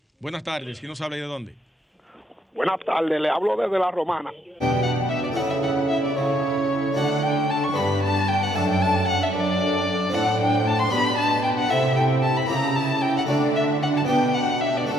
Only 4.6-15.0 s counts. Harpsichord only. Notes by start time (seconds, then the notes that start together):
Already playing: B2 B3 D4 G4
5.32 A3 E4 G4
5.36 C#3
6.17 C#3
6.93 A3 D4 F#4
6.98 D3
7.73 B3 D4 G4
7.77 G2
8.53 F#2 A3 D4 A4
9.35 F#2
10.10 C4 D4 A4
10.14 A2
10.89 B3 D4 G4
10.93 B2
11.68 A3 E4 A4
11.73 C3
12.47 A#3 E4 G4
12.51 C#3
13.25 A3 D4 F#4
13.30 D3
14.05 B3 D4 G4
14.09 B2
14.85 A3 D4 F#4
14.90 D3